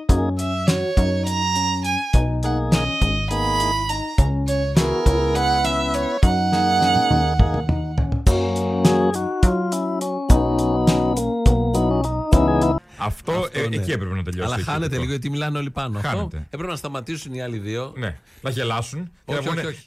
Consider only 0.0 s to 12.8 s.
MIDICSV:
0, 0, Header, 1, 6, 480
1, 0, Start_track
1, 0, Tempo, 583090
1, 74, Time_signature, 7, 3, 24, 8
1, 10521, End_track
2, 0, Start_track
2, 0, Title_t, "Violin"
2, 0, Program_c, 0, 40
2, 320, Note_on_c, 0, 76, 74
2, 555, Note_on_c, 0, 73, 85
2, 567, Note_off_c, 0, 76, 0
2, 1034, Note_off_c, 0, 73, 0
2, 1039, Note_on_c, 0, 82, 98
2, 1487, Note_off_c, 0, 82, 0
2, 1527, Note_on_c, 0, 80, 71
2, 1747, Note_off_c, 0, 80, 0
2, 2014, Note_on_c, 0, 78, 64
2, 2119, Note_off_c, 0, 78, 0
2, 2248, Note_on_c, 0, 75, 82
2, 2693, Note_off_c, 0, 75, 0
2, 2723, Note_on_c, 0, 83, 105
2, 3208, Note_on_c, 0, 82, 79
2, 3221, Note_off_c, 0, 83, 0
2, 3446, Note_off_c, 0, 82, 0
2, 3687, Note_on_c, 0, 73, 82
2, 3909, Note_off_c, 0, 73, 0
2, 3931, Note_on_c, 0, 70, 92
2, 4407, Note_on_c, 0, 78, 100
2, 4419, Note_off_c, 0, 70, 0
2, 4649, Note_on_c, 0, 76, 86
2, 4661, Note_off_c, 0, 78, 0
2, 4894, Note_on_c, 0, 73, 84
2, 4907, Note_off_c, 0, 76, 0
2, 5130, Note_off_c, 0, 73, 0
2, 5139, Note_on_c, 0, 78, 98
2, 6539, Note_off_c, 0, 78, 0
2, 10521, End_track
3, 0, Start_track
3, 0, Title_t, "Tonewheel organ"
3, 0, Program_c, 1, 16
3, 71, Note_on_c, 1, 58, 69
3, 72, Note_on_c, 1, 63, 61
3, 72, Note_on_c, 1, 68, 76
3, 241, Note_off_c, 1, 58, 0
3, 242, Note_off_c, 1, 63, 0
3, 242, Note_off_c, 1, 68, 0
3, 2006, Note_on_c, 1, 58, 59
3, 2006, Note_on_c, 1, 68, 62
3, 2010, Note_on_c, 1, 63, 49
3, 2340, Note_off_c, 1, 58, 0
3, 2341, Note_off_c, 1, 68, 0
3, 2342, Note_off_c, 1, 63, 0
3, 2721, Note_on_c, 1, 58, 62
3, 2723, Note_on_c, 1, 63, 58
3, 2723, Note_on_c, 1, 68, 66
3, 3058, Note_off_c, 1, 58, 0
3, 3059, Note_off_c, 1, 63, 0
3, 3060, Note_off_c, 1, 68, 0
3, 3925, Note_on_c, 1, 59, 58
3, 3925, Note_on_c, 1, 68, 65
3, 3926, Note_on_c, 1, 64, 57
3, 4404, Note_off_c, 1, 59, 0
3, 4405, Note_off_c, 1, 64, 0
3, 4414, Note_on_c, 1, 59, 65
3, 4415, Note_on_c, 1, 64, 62
3, 4416, Note_on_c, 1, 71, 73
3, 4597, Note_off_c, 1, 68, 0
3, 5082, Note_off_c, 1, 59, 0
3, 5083, Note_off_c, 1, 64, 0
3, 5083, Note_off_c, 1, 71, 0
3, 5370, Note_on_c, 1, 58, 67
3, 5372, Note_on_c, 1, 68, 73
3, 5374, Note_on_c, 1, 63, 58
3, 6040, Note_off_c, 1, 58, 0
3, 6041, Note_off_c, 1, 63, 0
3, 6041, Note_off_c, 1, 68, 0
3, 6089, Note_on_c, 1, 58, 68
3, 6090, Note_on_c, 1, 63, 62
3, 6091, Note_on_c, 1, 68, 72
3, 6255, Note_off_c, 1, 58, 0
3, 6256, Note_off_c, 1, 63, 0
3, 6256, Note_off_c, 1, 68, 0
3, 6803, Note_on_c, 1, 54, 49
3, 6809, Note_on_c, 1, 58, 45
3, 6811, Note_on_c, 1, 61, 53
3, 7281, Note_on_c, 1, 68, 82
3, 7490, Note_off_c, 1, 54, 0
3, 7492, Note_off_c, 1, 58, 0
3, 7494, Note_off_c, 1, 61, 0
3, 7529, Note_off_c, 1, 68, 0
3, 7536, Note_on_c, 1, 66, 75
3, 7765, Note_on_c, 1, 65, 80
3, 7776, Note_off_c, 1, 66, 0
3, 8005, Note_on_c, 1, 64, 74
3, 8010, Note_off_c, 1, 65, 0
3, 8226, Note_off_c, 1, 64, 0
3, 8245, Note_on_c, 1, 61, 90
3, 8468, Note_on_c, 1, 54, 51
3, 8475, Note_on_c, 1, 59, 49
3, 8481, Note_on_c, 1, 63, 56
3, 8830, Note_off_c, 1, 59, 0
3, 8840, Note_on_c, 1, 59, 78
3, 8859, Note_off_c, 1, 61, 0
3, 9159, Note_off_c, 1, 54, 0
3, 9165, Note_off_c, 1, 63, 0
3, 9197, Note_on_c, 1, 58, 85
3, 9209, Note_off_c, 1, 59, 0
3, 9663, Note_on_c, 1, 54, 46
3, 9668, Note_on_c, 1, 59, 79
3, 9672, Note_on_c, 1, 63, 52
3, 9690, Note_off_c, 1, 58, 0
3, 9788, Note_off_c, 1, 59, 0
3, 9801, Note_on_c, 1, 61, 78
3, 9883, Note_off_c, 1, 54, 0
3, 9888, Note_off_c, 1, 63, 0
3, 9916, Note_on_c, 1, 63, 85
3, 9921, Note_off_c, 1, 61, 0
3, 10139, Note_on_c, 1, 52, 53
3, 10141, Note_off_c, 1, 63, 0
3, 10144, Note_on_c, 1, 59, 48
3, 10151, Note_on_c, 1, 63, 58
3, 10155, Note_on_c, 1, 64, 86
3, 10265, Note_off_c, 1, 64, 0
3, 10271, Note_on_c, 1, 68, 89
3, 10390, Note_on_c, 1, 64, 92
3, 10394, Note_off_c, 1, 68, 0
3, 10463, Note_off_c, 1, 52, 0
3, 10466, Note_off_c, 1, 59, 0
3, 10469, Note_off_c, 1, 63, 0
3, 10521, Note_off_c, 1, 64, 0
3, 10521, End_track
4, 0, Start_track
4, 0, Title_t, "Tine electric piano"
4, 0, Program_c, 2, 4
4, 82, Note_on_c, 2, 61, 79
4, 433, Note_off_c, 2, 61, 0
4, 564, Note_on_c, 2, 66, 68
4, 738, Note_off_c, 2, 66, 0
4, 803, Note_on_c, 2, 63, 68
4, 1155, Note_off_c, 2, 63, 0
4, 1286, Note_on_c, 2, 61, 64
4, 1637, Note_off_c, 2, 61, 0
4, 1768, Note_on_c, 2, 63, 84
4, 2119, Note_off_c, 2, 63, 0
4, 2248, Note_on_c, 2, 61, 70
4, 2600, Note_off_c, 2, 61, 0
4, 2729, Note_on_c, 2, 59, 75
4, 2904, Note_off_c, 2, 59, 0
4, 2970, Note_on_c, 2, 64, 69
4, 3144, Note_off_c, 2, 64, 0
4, 3211, Note_on_c, 2, 63, 67
4, 3385, Note_off_c, 2, 63, 0
4, 3448, Note_on_c, 2, 61, 79
4, 3800, Note_off_c, 2, 61, 0
4, 3925, Note_on_c, 2, 66, 72
4, 4102, Note_off_c, 2, 66, 0
4, 4162, Note_on_c, 2, 64, 69
4, 4516, Note_off_c, 2, 64, 0
4, 4646, Note_on_c, 2, 61, 70
4, 4999, Note_off_c, 2, 61, 0
4, 5132, Note_on_c, 2, 63, 77
4, 5482, Note_off_c, 2, 63, 0
4, 5608, Note_on_c, 2, 61, 74
4, 5960, Note_off_c, 2, 61, 0
4, 6088, Note_on_c, 2, 58, 73
4, 6263, Note_off_c, 2, 58, 0
4, 6331, Note_on_c, 2, 63, 66
4, 6505, Note_off_c, 2, 63, 0
4, 6570, Note_on_c, 2, 61, 67
4, 6745, Note_off_c, 2, 61, 0
4, 6814, Note_on_c, 2, 61, 80
4, 7163, Note_off_c, 2, 61, 0
4, 7286, Note_on_c, 2, 66, 71
4, 7461, Note_off_c, 2, 66, 0
4, 7529, Note_on_c, 2, 63, 68
4, 7879, Note_off_c, 2, 63, 0
4, 8005, Note_on_c, 2, 61, 66
4, 8356, Note_off_c, 2, 61, 0
4, 8481, Note_on_c, 2, 63, 82
4, 8833, Note_off_c, 2, 63, 0
4, 8959, Note_on_c, 2, 61, 76
4, 9310, Note_off_c, 2, 61, 0
4, 9435, Note_on_c, 2, 59, 76
4, 9611, Note_off_c, 2, 59, 0
4, 9673, Note_on_c, 2, 64, 70
4, 9849, Note_off_c, 2, 64, 0
4, 9914, Note_on_c, 2, 63, 71
4, 10089, Note_off_c, 2, 63, 0
4, 10153, Note_on_c, 2, 61, 86
4, 10503, Note_off_c, 2, 61, 0
4, 10521, End_track
5, 0, Start_track
5, 0, Title_t, "Analog synth bass"
5, 0, Program_c, 3, 38
5, 77, Note_on_c, 3, 42, 88
5, 693, Note_off_c, 3, 42, 0
5, 802, Note_on_c, 3, 42, 92
5, 1622, Note_off_c, 3, 42, 0
5, 1763, Note_on_c, 3, 35, 92
5, 2378, Note_off_c, 3, 35, 0
5, 2485, Note_on_c, 3, 32, 81
5, 3305, Note_off_c, 3, 32, 0
5, 3444, Note_on_c, 3, 37, 95
5, 4059, Note_off_c, 3, 37, 0
5, 4168, Note_on_c, 3, 37, 91
5, 4986, Note_off_c, 3, 37, 0
5, 5128, Note_on_c, 3, 42, 94
5, 5741, Note_off_c, 3, 42, 0
5, 5849, Note_on_c, 3, 39, 80
5, 6666, Note_off_c, 3, 39, 0
5, 6806, Note_on_c, 3, 42, 92
5, 7623, Note_off_c, 3, 42, 0
5, 7764, Note_on_c, 3, 54, 91
5, 8376, Note_off_c, 3, 54, 0
5, 8479, Note_on_c, 3, 35, 103
5, 9295, Note_off_c, 3, 35, 0
5, 9436, Note_on_c, 3, 35, 92
5, 10048, Note_off_c, 3, 35, 0
5, 10148, Note_on_c, 3, 37, 98
5, 10521, Note_off_c, 3, 37, 0
5, 10521, End_track
6, 0, Start_track
6, 0, Title_t, "Drums"
6, 76, Note_on_c, 9, 36, 97
6, 77, Note_on_c, 9, 42, 77
6, 158, Note_off_c, 9, 36, 0
6, 159, Note_off_c, 9, 42, 0
6, 320, Note_on_c, 9, 42, 54
6, 402, Note_off_c, 9, 42, 0
6, 558, Note_on_c, 9, 38, 97
6, 558, Note_on_c, 9, 42, 75
6, 640, Note_off_c, 9, 38, 0
6, 640, Note_off_c, 9, 42, 0
6, 799, Note_on_c, 9, 36, 71
6, 801, Note_on_c, 9, 42, 53
6, 882, Note_off_c, 9, 36, 0
6, 884, Note_off_c, 9, 42, 0
6, 1043, Note_on_c, 9, 42, 73
6, 1125, Note_off_c, 9, 42, 0
6, 1280, Note_on_c, 9, 42, 56
6, 1363, Note_off_c, 9, 42, 0
6, 1519, Note_on_c, 9, 42, 56
6, 1601, Note_off_c, 9, 42, 0
6, 1756, Note_on_c, 9, 42, 67
6, 1760, Note_on_c, 9, 36, 97
6, 1839, Note_off_c, 9, 42, 0
6, 1843, Note_off_c, 9, 36, 0
6, 1999, Note_on_c, 9, 42, 50
6, 2081, Note_off_c, 9, 42, 0
6, 2240, Note_on_c, 9, 38, 94
6, 2240, Note_on_c, 9, 42, 69
6, 2322, Note_off_c, 9, 38, 0
6, 2322, Note_off_c, 9, 42, 0
6, 2483, Note_on_c, 9, 36, 72
6, 2483, Note_on_c, 9, 42, 50
6, 2565, Note_off_c, 9, 36, 0
6, 2566, Note_off_c, 9, 42, 0
6, 2722, Note_on_c, 9, 42, 73
6, 2804, Note_off_c, 9, 42, 0
6, 2965, Note_on_c, 9, 42, 60
6, 3047, Note_off_c, 9, 42, 0
6, 3203, Note_on_c, 9, 42, 54
6, 3286, Note_off_c, 9, 42, 0
6, 3443, Note_on_c, 9, 42, 75
6, 3444, Note_on_c, 9, 36, 97
6, 3525, Note_off_c, 9, 42, 0
6, 3526, Note_off_c, 9, 36, 0
6, 3686, Note_on_c, 9, 42, 56
6, 3769, Note_off_c, 9, 42, 0
6, 3923, Note_on_c, 9, 38, 101
6, 3923, Note_on_c, 9, 42, 77
6, 4006, Note_off_c, 9, 38, 0
6, 4006, Note_off_c, 9, 42, 0
6, 4166, Note_on_c, 9, 36, 69
6, 4168, Note_on_c, 9, 42, 58
6, 4248, Note_off_c, 9, 36, 0
6, 4250, Note_off_c, 9, 42, 0
6, 4407, Note_on_c, 9, 42, 74
6, 4489, Note_off_c, 9, 42, 0
6, 4647, Note_on_c, 9, 38, 33
6, 4647, Note_on_c, 9, 42, 60
6, 4729, Note_off_c, 9, 38, 0
6, 4729, Note_off_c, 9, 42, 0
6, 4889, Note_on_c, 9, 42, 60
6, 4971, Note_off_c, 9, 42, 0
6, 5127, Note_on_c, 9, 36, 102
6, 5127, Note_on_c, 9, 42, 70
6, 5209, Note_off_c, 9, 36, 0
6, 5209, Note_off_c, 9, 42, 0
6, 5369, Note_on_c, 9, 38, 50
6, 5451, Note_off_c, 9, 38, 0
6, 5608, Note_on_c, 9, 38, 57
6, 5690, Note_off_c, 9, 38, 0
6, 5728, Note_on_c, 9, 48, 48
6, 5811, Note_off_c, 9, 48, 0
6, 5850, Note_on_c, 9, 48, 60
6, 5933, Note_off_c, 9, 48, 0
6, 6087, Note_on_c, 9, 36, 94
6, 6087, Note_on_c, 9, 47, 72
6, 6170, Note_off_c, 9, 36, 0
6, 6170, Note_off_c, 9, 47, 0
6, 6208, Note_on_c, 9, 45, 63
6, 6290, Note_off_c, 9, 45, 0
6, 6330, Note_on_c, 9, 45, 83
6, 6412, Note_off_c, 9, 45, 0
6, 6567, Note_on_c, 9, 43, 82
6, 6649, Note_off_c, 9, 43, 0
6, 6686, Note_on_c, 9, 43, 73
6, 6768, Note_off_c, 9, 43, 0
6, 6805, Note_on_c, 9, 36, 94
6, 6805, Note_on_c, 9, 49, 88
6, 6808, Note_on_c, 9, 82, 54
6, 6887, Note_off_c, 9, 36, 0
6, 6887, Note_off_c, 9, 49, 0
6, 6891, Note_off_c, 9, 82, 0
6, 7046, Note_on_c, 9, 42, 56
6, 7128, Note_off_c, 9, 42, 0
6, 7282, Note_on_c, 9, 38, 97
6, 7282, Note_on_c, 9, 42, 78
6, 7365, Note_off_c, 9, 38, 0
6, 7365, Note_off_c, 9, 42, 0
6, 7522, Note_on_c, 9, 82, 44
6, 7523, Note_on_c, 9, 42, 56
6, 7604, Note_off_c, 9, 82, 0
6, 7605, Note_off_c, 9, 42, 0
6, 7761, Note_on_c, 9, 42, 79
6, 7762, Note_on_c, 9, 36, 99
6, 7764, Note_on_c, 9, 82, 17
6, 7843, Note_off_c, 9, 42, 0
6, 7844, Note_off_c, 9, 36, 0
6, 7846, Note_off_c, 9, 82, 0
6, 8001, Note_on_c, 9, 42, 62
6, 8003, Note_on_c, 9, 82, 46
6, 8084, Note_off_c, 9, 42, 0
6, 8086, Note_off_c, 9, 82, 0
6, 8242, Note_on_c, 9, 42, 61
6, 8324, Note_off_c, 9, 42, 0
6, 8477, Note_on_c, 9, 42, 75
6, 8477, Note_on_c, 9, 82, 60
6, 8479, Note_on_c, 9, 36, 103
6, 8559, Note_off_c, 9, 82, 0
6, 8560, Note_off_c, 9, 42, 0
6, 8561, Note_off_c, 9, 36, 0
6, 8715, Note_on_c, 9, 42, 57
6, 8797, Note_off_c, 9, 42, 0
6, 8951, Note_on_c, 9, 38, 96
6, 8951, Note_on_c, 9, 42, 73
6, 9034, Note_off_c, 9, 38, 0
6, 9034, Note_off_c, 9, 42, 0
6, 9192, Note_on_c, 9, 42, 54
6, 9195, Note_on_c, 9, 82, 45
6, 9275, Note_off_c, 9, 42, 0
6, 9278, Note_off_c, 9, 82, 0
6, 9431, Note_on_c, 9, 82, 19
6, 9432, Note_on_c, 9, 42, 72
6, 9433, Note_on_c, 9, 36, 100
6, 9513, Note_off_c, 9, 82, 0
6, 9514, Note_off_c, 9, 42, 0
6, 9515, Note_off_c, 9, 36, 0
6, 9666, Note_on_c, 9, 82, 46
6, 9669, Note_on_c, 9, 42, 56
6, 9748, Note_off_c, 9, 82, 0
6, 9752, Note_off_c, 9, 42, 0
6, 9909, Note_on_c, 9, 42, 52
6, 9992, Note_off_c, 9, 42, 0
6, 10143, Note_on_c, 9, 82, 55
6, 10147, Note_on_c, 9, 42, 69
6, 10149, Note_on_c, 9, 36, 99
6, 10225, Note_off_c, 9, 82, 0
6, 10230, Note_off_c, 9, 42, 0
6, 10231, Note_off_c, 9, 36, 0
6, 10385, Note_on_c, 9, 42, 54
6, 10467, Note_off_c, 9, 42, 0
6, 10521, End_track
0, 0, End_of_file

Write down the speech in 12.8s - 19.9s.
αυτό, Αυτό, ε, ναι. εκεί έπρεπε να τελειώσει. Αλλά το χάνεται ηχητικό. λίγο γιατί μιλάνε όλοι πάνω. Αυτό Χάνεται. έπρεπε να σταματήσουν οι άλλοι δύο. Ναι, να γελάσουν και Όχι, να πούνε, όχι, όχι.